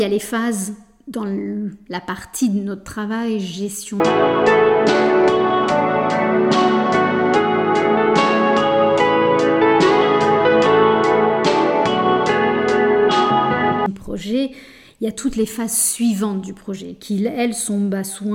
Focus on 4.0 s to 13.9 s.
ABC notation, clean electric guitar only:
X:1
M:4/4
L:1/16
Q:1/4=73
K:A
V:1 name="Clean electric guitar"
[A,F]2 A,2 D2 F2 D2 A,2 F2 A,2 | [E,G]2 A,2 C2 G2 C2 A,2 F G A,2 | [A,F]2 A,2 D2 F2 B,2 B,2 G2 B,2 |]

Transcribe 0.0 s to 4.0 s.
y a les phases dans la partie de notre travail, gestion